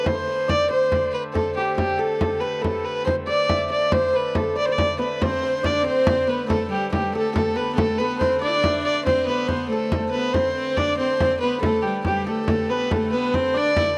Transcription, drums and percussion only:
0.06 frame drum medium
0.49 frame drum medium
0.71 frame drum soft
0.92 frame drum medium
1.35 frame drum medium
1.78 frame drum medium
1.99 frame drum soft
2.21 frame drum medium
2.64 frame drum medium
3.07 frame drum medium
3.28 frame drum soft
3.49 frame drum medium
3.92 frame drum medium
4.35 frame drum medium
4.78 frame drum medium
5.22 frame drum medium
5.64 frame drum medium
5.86 frame drum soft
6.07 frame drum loud
6.50 frame drum medium
6.93 frame drum medium
7.14 frame drum soft
7.36 frame drum medium
7.78 frame drum medium
8.21 frame drum medium
8.43 frame drum soft
8.64 frame drum medium
9.07 frame drum medium
9.28 frame drum soft
9.49 frame drum medium
9.92 frame drum medium
10.34 frame drum medium
10.77 frame drum medium
10.99 frame drum soft
11.20 frame drum medium
11.63 frame drum medium
12.05 frame drum medium
12.26 frame drum soft
12.48 frame drum medium
12.91 frame drum medium
13.34 frame drum medium
13.56 frame drum soft
13.76 frame drum medium

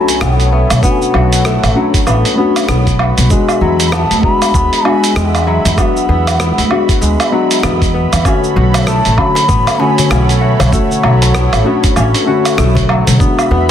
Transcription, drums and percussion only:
0.08 open hi-hat medium
0.08 shaker medium
0.21 cross-stick loud
0.21 low woodblock medium
0.21 shaker medium
0.40 open hi-hat soft
0.40 shaker soft
0.70 open hi-hat medium
0.70 low woodblock medium
0.70 shaker medium
0.83 kick loud
0.83 shaker medium
1.02 shaker soft
1.14 low woodblock medium
1.33 open hi-hat medium
1.33 shaker medium
1.45 cross-stick loud
1.45 shaker medium
1.64 open hi-hat soft
1.64 low woodblock medium
1.64 shaker soft
1.94 kick loud
1.94 open hi-hat medium
1.94 shaker medium
2.07 low woodblock medium
2.07 shaker medium
2.25 open hi-hat soft
2.25 shaker soft
2.56 open hi-hat medium
2.56 low woodblock medium
2.56 shaker medium
2.69 cross-stick loud
2.69 shaker medium
2.87 kick medium
2.87 open hi-hat soft
2.87 shaker soft
2.99 low woodblock medium
3.18 open hi-hat medium
3.18 shaker medium
3.30 kick loud
3.30 shaker medium
3.49 low woodblock medium
3.49 shaker soft
3.80 open hi-hat medium
3.80 shaker medium
3.92 cross-stick loud
3.92 low woodblock medium
3.92 shaker medium
4.11 open hi-hat soft
4.11 shaker soft
4.23 kick medium
4.42 open hi-hat medium
4.42 low woodblock medium
4.42 shaker medium
4.54 kick loud
4.54 shaker medium
4.73 open hi-hat soft
4.73 shaker soft
4.85 low woodblock medium
5.04 open hi-hat medium
5.04 shaker medium
5.16 cross-stick loud
5.16 shaker medium
5.35 open hi-hat soft
5.35 low woodblock medium
5.35 shaker soft
5.65 open hi-hat medium
5.65 shaker medium
5.78 kick loud
5.78 low woodblock medium
5.78 shaker medium
5.96 shaker soft
6.27 open hi-hat medium
6.27 low woodblock medium
6.27 shaker medium
6.40 cross-stick loud
6.40 shaker medium
6.58 open hi-hat soft
6.58 shaker soft
6.71 low woodblock medium
6.89 kick loud
6.89 open hi-hat medium
6.89 shaker medium
7.02 shaker medium
7.20 open hi-hat soft
7.20 low woodblock medium
7.20 shaker soft
7.51 open hi-hat medium
7.51 shaker medium
7.63 cross-stick medium
7.63 low woodblock medium
7.63 shaker medium
7.82 kick medium
7.82 open hi-hat soft
7.82 shaker soft
8.13 open hi-hat soft
8.13 low woodblock medium
8.13 shaker medium
8.25 kick loud
8.25 low woodblock medium
8.25 shaker medium
8.44 shaker soft
8.74 open hi-hat medium
8.74 darbuka ka medium
8.74 darbuka tek medium
8.74 low woodblock medium
8.74 shaker medium
8.87 cross-stick loud
8.87 shaker medium
9.05 open hi-hat soft
9.05 shaker soft
9.18 kick medium
9.18 low woodblock medium
9.35 open hi-hat medium
9.35 darbuka tek medium
9.35 shaker medium
9.49 kick loud
9.49 shaker medium
9.67 open hi-hat soft
9.67 darbuka ka medium
9.67 low woodblock medium
9.67 shaker soft
9.80 darbuka tek medium
9.98 open hi-hat medium
9.98 darbuka dum medium
9.98 shaker medium
10.11 cross-stick medium
10.11 low woodblock medium
10.11 shaker medium
10.29 open hi-hat soft
10.29 shaker soft
10.60 open hi-hat medium
10.60 darbuka tek soft
10.60 darbuka dum loud
10.60 low woodblock medium
10.60 shaker medium
10.73 kick loud
10.73 shaker medium
10.91 darbuka ka soft
10.91 shaker soft
11.03 low woodblock medium
11.22 open hi-hat medium
11.22 darbuka ka soft
11.22 darbuka tek medium
11.22 shaker medium
11.35 cross-stick loud
11.35 shaker medium
11.53 open hi-hat soft
11.53 low woodblock medium
11.53 shaker soft
11.84 kick loud
11.84 open hi-hat medium
11.84 darbuka tek medium
11.84 shaker medium
11.96 low woodblock medium
11.96 shaker medium
12.14 open hi-hat soft
12.14 darbuka tek soft
12.14 shaker soft
12.45 open hi-hat medium
12.45 low woodblock medium
12.45 shaker medium
12.58 cross-stick loud
12.58 shaker medium
12.75 kick medium
12.75 open hi-hat soft
12.75 darbuka dum medium
12.75 shaker soft
12.89 low woodblock medium
13.07 open hi-hat medium
13.07 darbuka dum medium
13.07 shaker medium
13.20 kick loud
13.20 shaker medium
13.39 low woodblock medium
13.39 shaker soft

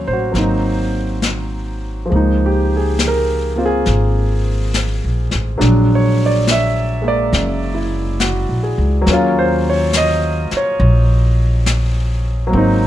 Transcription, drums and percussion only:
0.35 brush sweep soft
0.35 snare soft
1.22 snare soft
1.22 hi-hat pedal soft
2.12 brush sweep soft
2.99 snare soft
2.99 hi-hat pedal soft
3.86 brush sweep soft
3.86 snare soft
4.74 snare soft
4.74 hi-hat pedal medium
5.31 snare soft
5.61 brush sweep soft
5.61 snare soft
6.47 snare soft
6.47 hi-hat pedal medium
7.33 brush sweep soft
7.33 snare soft
8.20 snare soft
8.20 hi-hat pedal soft
9.07 brush sweep soft
9.07 snare soft
9.93 snare soft
9.93 hi-hat pedal medium
10.51 snare soft
10.80 brush sweep soft
11.66 snare soft
11.66 hi-hat pedal soft
12.54 brush sweep soft

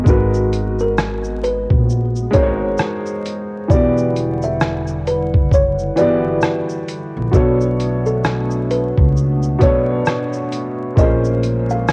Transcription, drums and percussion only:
0.06 kick loud
0.06 shaker medium
0.34 shaker soft
0.53 closed hi-hat medium
0.53 shaker soft
0.79 shaker soft
0.98 cross-stick loud
0.98 shaker medium
1.24 shaker soft
1.44 closed hi-hat medium
1.44 shaker soft
1.70 kick medium
1.90 shaker medium
2.16 shaker soft
2.33 kick medium
2.33 closed hi-hat medium
2.33 shaker soft
2.78 cross-stick medium
2.78 shaker medium
3.06 shaker soft
3.26 closed hi-hat medium
3.26 shaker medium
3.70 kick loud
3.70 shaker medium
3.98 shaker soft
4.16 closed hi-hat medium
4.16 shaker medium
4.42 shaker soft
4.61 cross-stick loud
4.61 shaker medium
4.87 shaker soft
5.07 closed hi-hat medium
5.07 shaker soft
5.34 kick medium
5.51 kick medium
5.51 shaker medium
5.79 shaker soft
5.97 closed hi-hat medium
5.97 shaker soft
6.42 cross-stick loud
6.42 shaker medium
6.70 shaker soft
6.89 closed hi-hat medium
6.89 shaker medium
7.33 kick loud
7.33 shaker medium
7.61 shaker soft
7.80 closed hi-hat medium
7.80 shaker medium
8.06 shaker soft
8.25 cross-stick loud
8.25 shaker medium
8.51 shaker soft
8.71 closed hi-hat medium
8.71 shaker soft
8.97 kick medium
9.17 shaker medium
9.43 shaker soft
9.61 kick medium
9.61 closed hi-hat medium
9.61 shaker soft
10.06 cross-stick loud
10.06 shaker medium
10.33 shaker soft
10.52 closed hi-hat medium
10.52 shaker medium
10.97 kick loud
10.97 shaker medium
11.24 shaker soft
11.43 closed hi-hat medium
11.43 shaker soft
11.70 shaker soft
11.88 cross-stick loud
11.88 shaker medium

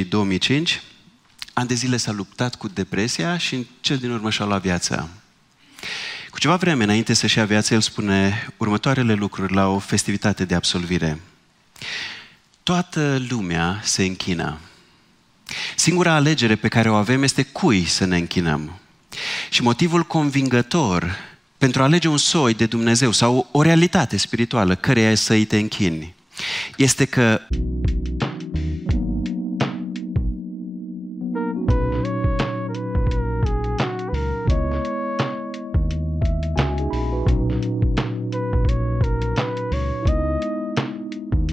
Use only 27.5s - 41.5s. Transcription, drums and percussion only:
27.53 closed hi-hat medium
27.84 kick medium
27.84 closed hi-hat medium
28.06 closed hi-hat soft
28.20 snare loud
28.20 clap medium
28.20 closed hi-hat medium
28.40 closed hi-hat soft
28.56 open hi-hat soft
28.89 kick loud
28.89 closed hi-hat medium
29.26 closed hi-hat medium
29.60 snare loud
29.60 clap medium
29.60 closed hi-hat medium
29.96 closed hi-hat medium
30.16 kick medium
31.68 kick loud
31.68 closed hi-hat medium
31.92 snare soft
32.05 closed hi-hat medium
32.24 kick medium
32.39 snare loud
32.39 clap loud
32.39 closed hi-hat medium
32.75 closed hi-hat medium
32.95 kick medium
33.07 kick medium
33.11 closed hi-hat medium
33.43 kick medium
33.43 closed hi-hat medium
33.64 closed hi-hat medium
33.78 snare loud
33.78 clap medium
33.78 closed hi-hat medium
33.99 closed hi-hat soft
34.14 open hi-hat soft
34.48 kick loud
34.48 closed hi-hat medium
34.72 snare soft
34.85 closed hi-hat medium
35.19 snare loud
35.19 clap medium
35.19 closed hi-hat medium
35.54 closed hi-hat medium
35.74 kick medium
35.91 closed hi-hat medium
36.22 kick medium
36.22 closed hi-hat medium
36.43 closed hi-hat medium
36.58 snare loud
36.58 clap medium
36.58 closed hi-hat medium
36.78 closed hi-hat medium
36.93 open hi-hat soft
37.27 kick loud
37.27 closed hi-hat medium
37.50 snare soft
37.63 closed hi-hat medium
37.82 kick loud
37.97 snare loud
37.97 clap medium
37.97 closed hi-hat medium
38.32 closed hi-hat medium
38.53 kick loud
38.65 kick medium
38.65 closed hi-hat medium
39.01 kick loud
39.01 closed hi-hat medium
39.22 closed hi-hat medium
39.36 snare loud
39.36 clap medium
39.36 closed hi-hat medium
39.57 closed hi-hat soft
39.72 open hi-hat soft
40.05 kick loud
40.05 closed hi-hat medium
40.42 closed hi-hat medium
40.77 snare loud
40.77 clap medium
40.77 closed hi-hat medium
41.12 closed hi-hat medium
41.32 kick loud
41.49 closed hi-hat medium

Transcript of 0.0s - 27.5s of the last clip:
2005. An de zile s-a luptat cu depresia și în cel din urmă și-a luat viața. Cu ceva vreme înainte să-și ia viața, el spune următoarele lucruri la o festivitate de absolvire. Toată lumea se închină. Singura alegere pe care o avem este cui să ne închinăm. Și motivul convingător pentru a alege un soi de Dumnezeu sau o realitate spirituală căreia să-i te închini este că